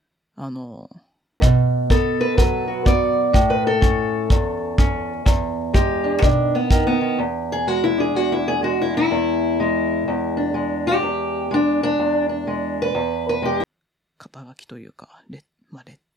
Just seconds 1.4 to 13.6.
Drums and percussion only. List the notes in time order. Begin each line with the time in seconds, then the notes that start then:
1.42 kick
1.90 kick
2.38 kick
2.86 kick
3.34 kick
3.82 kick
4.30 kick
4.78 kick
5.26 kick
5.74 kick
6.23 kick
6.71 kick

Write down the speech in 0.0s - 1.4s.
あの、